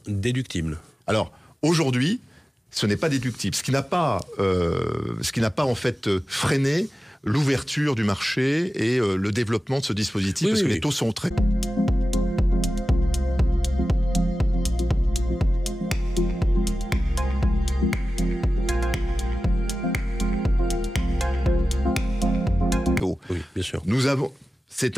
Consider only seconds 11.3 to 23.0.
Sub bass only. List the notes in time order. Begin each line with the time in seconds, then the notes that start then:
11.38 F1
12.13 F1
12.38 F1
12.64 D#1
12.89 C2
14.15 F1
14.65 A#1
15.41 F1
16.17 F1
16.42 F1
16.67 D#1
16.92 C2
18.18 F1
18.69 A#1
19.44 F1
20.20 F1
20.45 F1
20.70 D#1
20.96 C2
22.22 F1
22.47 F2
22.72 G#1
22.86 C2